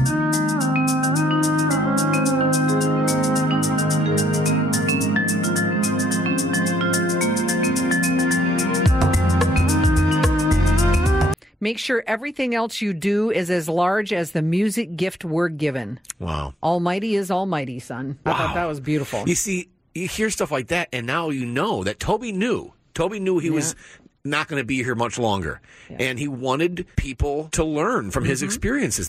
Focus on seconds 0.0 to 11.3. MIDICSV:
0, 0, Header, 1, 6, 480
1, 0, Start_track
1, 0, Key_signature, -4, "minor"
1, 0, Tempo, 550459
1, 48, Time_signature, 4, 2, 24, 8
1, 9886, End_track
2, 0, Start_track
2, 0, Title_t, "Ambient pad"
2, 0, Program_c, 0, 92
2, 50, Note_on_c, 0, 63, 72
2, 50, Note_on_c, 0, 72, 88
2, 51, Note_on_c, 0, 56, 76
2, 51, Note_on_c, 0, 65, 77
2, 1949, Note_off_c, 0, 72, 0
2, 1950, Note_off_c, 0, 65, 0
2, 1961, Note_on_c, 0, 58, 73
2, 1964, Note_on_c, 0, 70, 88
2, 3854, Note_off_c, 0, 63, 0
2, 3865, Note_off_c, 0, 58, 0
2, 3867, Note_off_c, 0, 70, 0
2, 3887, Note_on_c, 0, 65, 74
2, 3888, Note_on_c, 0, 72, 86
2, 5774, Note_off_c, 0, 56, 0
2, 5788, Note_off_c, 0, 65, 0
2, 5788, Note_off_c, 0, 72, 0
2, 5805, Note_on_c, 0, 70, 87
2, 5806, Note_on_c, 0, 55, 83
2, 5807, Note_on_c, 0, 60, 77
2, 5807, Note_on_c, 0, 65, 72
2, 7707, Note_off_c, 0, 70, 0
2, 7708, Note_off_c, 0, 55, 0
2, 7708, Note_off_c, 0, 60, 0
2, 7708, Note_off_c, 0, 65, 0
2, 7725, Note_on_c, 0, 63, 78
2, 7726, Note_on_c, 0, 56, 89
2, 7726, Note_on_c, 0, 65, 79
2, 7726, Note_on_c, 0, 72, 93
2, 9627, Note_off_c, 0, 63, 0
2, 9628, Note_off_c, 0, 65, 0
2, 9628, Note_off_c, 0, 72, 0
2, 9886, Note_off_c, 0, 56, 0
2, 9886, End_track
3, 0, Start_track
3, 0, Title_t, "Duduk"
3, 0, Program_c, 1, 69
3, 48, Note_on_c, 1, 63, 95
3, 530, Note_on_c, 1, 60, 82
3, 543, Note_off_c, 1, 63, 0
3, 1008, Note_on_c, 1, 63, 92
3, 1022, Note_off_c, 1, 60, 0
3, 1483, Note_on_c, 1, 61, 81
3, 1496, Note_off_c, 1, 63, 0
3, 1548, Note_on_c, 1, 60, 72
3, 1561, Note_off_c, 1, 61, 0
3, 1621, Note_on_c, 1, 61, 85
3, 1634, Note_off_c, 1, 60, 0
3, 1961, Note_off_c, 1, 61, 0
3, 1966, Note_on_c, 1, 60, 90
3, 2413, Note_off_c, 1, 60, 0
3, 2446, Note_on_c, 1, 60, 69
3, 3612, Note_off_c, 1, 60, 0
3, 7725, Note_on_c, 1, 60, 94
3, 8442, Note_on_c, 1, 63, 101
3, 8456, Note_off_c, 1, 60, 0
3, 9401, Note_on_c, 1, 65, 102
3, 9414, Note_off_c, 1, 63, 0
3, 9640, Note_on_c, 1, 67, 113
3, 9653, Note_off_c, 1, 65, 0
3, 9886, Note_off_c, 1, 67, 0
3, 9886, End_track
4, 0, Start_track
4, 0, Title_t, "Marimba"
4, 0, Program_c, 2, 12
4, 50, Note_on_c, 2, 51, 69
4, 278, Note_off_c, 2, 51, 0
4, 290, Note_on_c, 2, 56, 60
4, 364, Note_off_c, 2, 56, 0
4, 527, Note_on_c, 2, 51, 67
4, 647, Note_off_c, 2, 51, 0
4, 660, Note_on_c, 2, 60, 96
4, 762, Note_off_c, 2, 60, 0
4, 900, Note_on_c, 2, 51, 85
4, 1127, Note_off_c, 2, 51, 0
4, 1140, Note_on_c, 2, 63, 85
4, 1237, Note_off_c, 2, 63, 0
4, 1248, Note_on_c, 2, 51, 67
4, 1477, Note_off_c, 2, 51, 0
4, 1488, Note_on_c, 2, 56, 67
4, 1564, Note_off_c, 2, 56, 0
4, 1728, Note_on_c, 2, 51, 69
4, 1847, Note_off_c, 2, 51, 0
4, 1861, Note_on_c, 2, 60, 85
4, 1962, Note_off_c, 2, 60, 0
4, 2100, Note_on_c, 2, 51, 90
4, 2327, Note_off_c, 2, 51, 0
4, 2339, Note_on_c, 2, 68, 91
4, 2436, Note_off_c, 2, 68, 0
4, 2447, Note_on_c, 2, 51, 75
4, 2677, Note_off_c, 2, 51, 0
4, 2685, Note_on_c, 2, 58, 68
4, 2762, Note_off_c, 2, 58, 0
4, 2923, Note_on_c, 2, 51, 72
4, 3045, Note_off_c, 2, 51, 0
4, 3059, Note_on_c, 2, 63, 86
4, 3161, Note_off_c, 2, 63, 0
4, 3298, Note_on_c, 2, 51, 84
4, 3526, Note_off_c, 2, 51, 0
4, 3539, Note_on_c, 2, 68, 79
4, 3636, Note_off_c, 2, 68, 0
4, 3647, Note_on_c, 2, 51, 72
4, 3877, Note_off_c, 2, 51, 0
4, 3889, Note_on_c, 2, 60, 71
4, 3964, Note_off_c, 2, 60, 0
4, 4130, Note_on_c, 2, 53, 68
4, 4248, Note_off_c, 2, 53, 0
4, 4260, Note_on_c, 2, 61, 92
4, 4362, Note_off_c, 2, 61, 0
4, 4499, Note_on_c, 2, 53, 97
4, 4727, Note_off_c, 2, 53, 0
4, 4740, Note_on_c, 2, 65, 94
4, 4837, Note_off_c, 2, 65, 0
4, 4846, Note_on_c, 2, 53, 74
4, 5076, Note_off_c, 2, 53, 0
4, 5086, Note_on_c, 2, 60, 72
4, 5163, Note_off_c, 2, 60, 0
4, 5327, Note_on_c, 2, 53, 74
4, 5447, Note_off_c, 2, 53, 0
4, 5458, Note_on_c, 2, 61, 83
4, 5561, Note_off_c, 2, 61, 0
4, 5700, Note_on_c, 2, 53, 89
4, 5807, Note_off_c, 2, 53, 0
4, 5938, Note_on_c, 2, 65, 90
4, 6036, Note_off_c, 2, 65, 0
4, 6048, Note_on_c, 2, 53, 68
4, 6277, Note_off_c, 2, 53, 0
4, 6287, Note_on_c, 2, 58, 78
4, 6363, Note_off_c, 2, 58, 0
4, 6528, Note_on_c, 2, 53, 69
4, 6647, Note_off_c, 2, 53, 0
4, 6658, Note_on_c, 2, 60, 92
4, 6761, Note_off_c, 2, 60, 0
4, 6898, Note_on_c, 2, 53, 91
4, 6996, Note_off_c, 2, 53, 0
4, 7008, Note_on_c, 2, 60, 75
4, 7134, Note_off_c, 2, 60, 0
4, 7140, Note_on_c, 2, 53, 70
4, 7237, Note_off_c, 2, 53, 0
4, 7248, Note_on_c, 2, 53, 91
4, 7367, Note_off_c, 2, 53, 0
4, 7487, Note_on_c, 2, 60, 73
4, 7563, Note_off_c, 2, 60, 0
4, 7727, Note_on_c, 2, 51, 81
4, 7956, Note_off_c, 2, 51, 0
4, 7965, Note_on_c, 2, 56, 79
4, 8042, Note_off_c, 2, 56, 0
4, 8206, Note_on_c, 2, 51, 83
4, 8326, Note_off_c, 2, 51, 0
4, 8338, Note_on_c, 2, 60, 109
4, 8441, Note_off_c, 2, 60, 0
4, 8578, Note_on_c, 2, 51, 105
4, 8806, Note_off_c, 2, 51, 0
4, 8819, Note_on_c, 2, 63, 93
4, 8916, Note_off_c, 2, 63, 0
4, 8925, Note_on_c, 2, 51, 76
4, 9156, Note_off_c, 2, 51, 0
4, 9166, Note_on_c, 2, 56, 84
4, 9242, Note_off_c, 2, 56, 0
4, 9406, Note_on_c, 2, 51, 80
4, 9526, Note_off_c, 2, 51, 0
4, 9538, Note_on_c, 2, 60, 99
4, 9641, Note_off_c, 2, 60, 0
4, 9779, Note_on_c, 2, 51, 107
4, 9886, Note_off_c, 2, 51, 0
4, 9886, End_track
5, 0, Start_track
5, 0, Title_t, "Upright bass"
5, 0, Program_c, 3, 32
5, 7964, Note_on_c, 3, 41, 105
5, 8255, Note_off_c, 3, 41, 0
5, 8338, Note_on_c, 3, 41, 92
5, 8619, Note_off_c, 3, 41, 0
5, 8685, Note_on_c, 3, 41, 82
5, 8767, Note_off_c, 3, 41, 0
5, 9163, Note_on_c, 3, 29, 85
5, 9534, Note_on_c, 3, 39, 94
5, 9547, Note_off_c, 3, 29, 0
5, 9817, Note_off_c, 3, 39, 0
5, 9886, End_track
6, 0, Start_track
6, 0, Title_t, "Drums"
6, 51, Note_on_c, 9, 69, 37
6, 138, Note_off_c, 9, 69, 0
6, 291, Note_on_c, 9, 69, 73
6, 378, Note_off_c, 9, 69, 0
6, 423, Note_on_c, 9, 69, 29
6, 511, Note_off_c, 9, 69, 0
6, 531, Note_on_c, 9, 69, 38
6, 618, Note_off_c, 9, 69, 0
6, 769, Note_on_c, 9, 69, 67
6, 856, Note_off_c, 9, 69, 0
6, 903, Note_on_c, 9, 69, 29
6, 990, Note_off_c, 9, 69, 0
6, 1010, Note_on_c, 9, 69, 38
6, 1097, Note_off_c, 9, 69, 0
6, 1251, Note_on_c, 9, 69, 65
6, 1339, Note_off_c, 9, 69, 0
6, 1382, Note_on_c, 9, 69, 27
6, 1469, Note_off_c, 9, 69, 0
6, 1489, Note_on_c, 9, 69, 38
6, 1577, Note_off_c, 9, 69, 0
6, 1728, Note_on_c, 9, 69, 65
6, 1816, Note_off_c, 9, 69, 0
6, 1863, Note_on_c, 9, 69, 28
6, 1950, Note_off_c, 9, 69, 0
6, 1971, Note_on_c, 9, 69, 41
6, 2058, Note_off_c, 9, 69, 0
6, 2211, Note_on_c, 9, 69, 79
6, 2298, Note_off_c, 9, 69, 0
6, 2344, Note_on_c, 9, 69, 30
6, 2431, Note_off_c, 9, 69, 0
6, 2452, Note_on_c, 9, 69, 41
6, 2539, Note_off_c, 9, 69, 0
6, 2688, Note_on_c, 9, 69, 74
6, 2776, Note_off_c, 9, 69, 0
6, 2821, Note_on_c, 9, 69, 30
6, 2908, Note_off_c, 9, 69, 0
6, 2929, Note_on_c, 9, 69, 42
6, 3016, Note_off_c, 9, 69, 0
6, 3169, Note_on_c, 9, 69, 69
6, 3256, Note_off_c, 9, 69, 0
6, 3300, Note_on_c, 9, 69, 29
6, 3387, Note_off_c, 9, 69, 0
6, 3406, Note_on_c, 9, 69, 40
6, 3493, Note_off_c, 9, 69, 0
6, 3646, Note_on_c, 9, 69, 68
6, 3733, Note_off_c, 9, 69, 0
6, 3781, Note_on_c, 9, 69, 31
6, 3868, Note_off_c, 9, 69, 0
6, 3889, Note_on_c, 9, 69, 43
6, 3976, Note_off_c, 9, 69, 0
6, 4130, Note_on_c, 9, 69, 74
6, 4217, Note_off_c, 9, 69, 0
6, 4262, Note_on_c, 9, 69, 31
6, 4350, Note_off_c, 9, 69, 0
6, 4369, Note_on_c, 9, 69, 41
6, 4456, Note_off_c, 9, 69, 0
6, 4610, Note_on_c, 9, 69, 75
6, 4698, Note_off_c, 9, 69, 0
6, 4742, Note_on_c, 9, 69, 34
6, 4829, Note_off_c, 9, 69, 0
6, 4852, Note_on_c, 9, 69, 43
6, 4940, Note_off_c, 9, 69, 0
6, 5091, Note_on_c, 9, 69, 68
6, 5178, Note_off_c, 9, 69, 0
6, 5227, Note_on_c, 9, 69, 30
6, 5314, Note_off_c, 9, 69, 0
6, 5334, Note_on_c, 9, 69, 39
6, 5421, Note_off_c, 9, 69, 0
6, 5569, Note_on_c, 9, 69, 69
6, 5656, Note_off_c, 9, 69, 0
6, 5705, Note_on_c, 9, 69, 34
6, 5792, Note_off_c, 9, 69, 0
6, 5811, Note_on_c, 9, 69, 39
6, 5899, Note_off_c, 9, 69, 0
6, 6051, Note_on_c, 9, 69, 78
6, 6139, Note_off_c, 9, 69, 0
6, 6184, Note_on_c, 9, 69, 31
6, 6271, Note_off_c, 9, 69, 0
6, 6291, Note_on_c, 9, 69, 43
6, 6378, Note_off_c, 9, 69, 0
6, 6425, Note_on_c, 9, 69, 28
6, 6512, Note_off_c, 9, 69, 0
6, 6530, Note_on_c, 9, 69, 74
6, 6617, Note_off_c, 9, 69, 0
6, 6663, Note_on_c, 9, 69, 31
6, 6750, Note_off_c, 9, 69, 0
6, 6771, Note_on_c, 9, 69, 45
6, 6858, Note_off_c, 9, 69, 0
6, 6903, Note_on_c, 9, 69, 28
6, 6991, Note_off_c, 9, 69, 0
6, 7007, Note_on_c, 9, 69, 74
6, 7094, Note_off_c, 9, 69, 0
6, 7143, Note_on_c, 9, 69, 29
6, 7231, Note_off_c, 9, 69, 0
6, 7251, Note_on_c, 9, 69, 41
6, 7338, Note_off_c, 9, 69, 0
6, 7491, Note_on_c, 9, 69, 69
6, 7578, Note_off_c, 9, 69, 0
6, 7625, Note_on_c, 9, 69, 33
6, 7712, Note_off_c, 9, 69, 0
6, 7723, Note_on_c, 9, 36, 127
6, 7732, Note_on_c, 9, 69, 48
6, 7811, Note_off_c, 9, 36, 0
6, 7820, Note_off_c, 9, 69, 0
6, 7861, Note_on_c, 9, 64, 82
6, 7864, Note_on_c, 9, 69, 22
6, 7948, Note_off_c, 9, 64, 0
6, 7951, Note_off_c, 9, 69, 0
6, 7969, Note_on_c, 9, 69, 87
6, 8056, Note_off_c, 9, 69, 0
6, 8105, Note_on_c, 9, 69, 31
6, 8193, Note_off_c, 9, 69, 0
6, 8208, Note_on_c, 9, 37, 82
6, 8210, Note_on_c, 9, 69, 43
6, 8295, Note_off_c, 9, 37, 0
6, 8297, Note_off_c, 9, 69, 0
6, 8344, Note_on_c, 9, 69, 21
6, 8431, Note_off_c, 9, 69, 0
6, 8451, Note_on_c, 9, 69, 79
6, 8538, Note_off_c, 9, 69, 0
6, 8577, Note_on_c, 9, 36, 64
6, 8584, Note_on_c, 9, 69, 36
6, 8664, Note_off_c, 9, 36, 0
6, 8672, Note_off_c, 9, 69, 0
6, 8690, Note_on_c, 9, 69, 45
6, 8777, Note_off_c, 9, 69, 0
6, 8823, Note_on_c, 9, 69, 22
6, 8910, Note_off_c, 9, 69, 0
6, 8924, Note_on_c, 9, 36, 103
6, 8927, Note_on_c, 9, 37, 82
6, 8929, Note_on_c, 9, 69, 79
6, 9012, Note_off_c, 9, 36, 0
6, 9014, Note_off_c, 9, 37, 0
6, 9016, Note_off_c, 9, 69, 0
6, 9061, Note_on_c, 9, 69, 31
6, 9148, Note_off_c, 9, 69, 0
6, 9169, Note_on_c, 9, 69, 42
6, 9256, Note_off_c, 9, 69, 0
6, 9298, Note_on_c, 9, 69, 22
6, 9385, Note_off_c, 9, 69, 0
6, 9405, Note_on_c, 9, 69, 70
6, 9492, Note_off_c, 9, 69, 0
6, 9539, Note_on_c, 9, 69, 35
6, 9626, Note_off_c, 9, 69, 0
6, 9645, Note_on_c, 9, 36, 127
6, 9646, Note_on_c, 9, 69, 47
6, 9732, Note_off_c, 9, 36, 0
6, 9733, Note_off_c, 9, 69, 0
6, 9777, Note_on_c, 9, 64, 77
6, 9779, Note_on_c, 9, 69, 22
6, 9864, Note_off_c, 9, 64, 0
6, 9867, Note_off_c, 9, 69, 0
6, 9886, End_track
0, 0, End_of_file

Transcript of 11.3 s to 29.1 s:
Make sure everything else you do is as large as the music gift we're given. Wow. Almighty is almighty, son. I thought that was beautiful. You see, you hear stuff like that, and now you know that Toby knew. Toby knew he was not going to be here much longer. And he wanted people to learn from Mm-hmm. his experiences.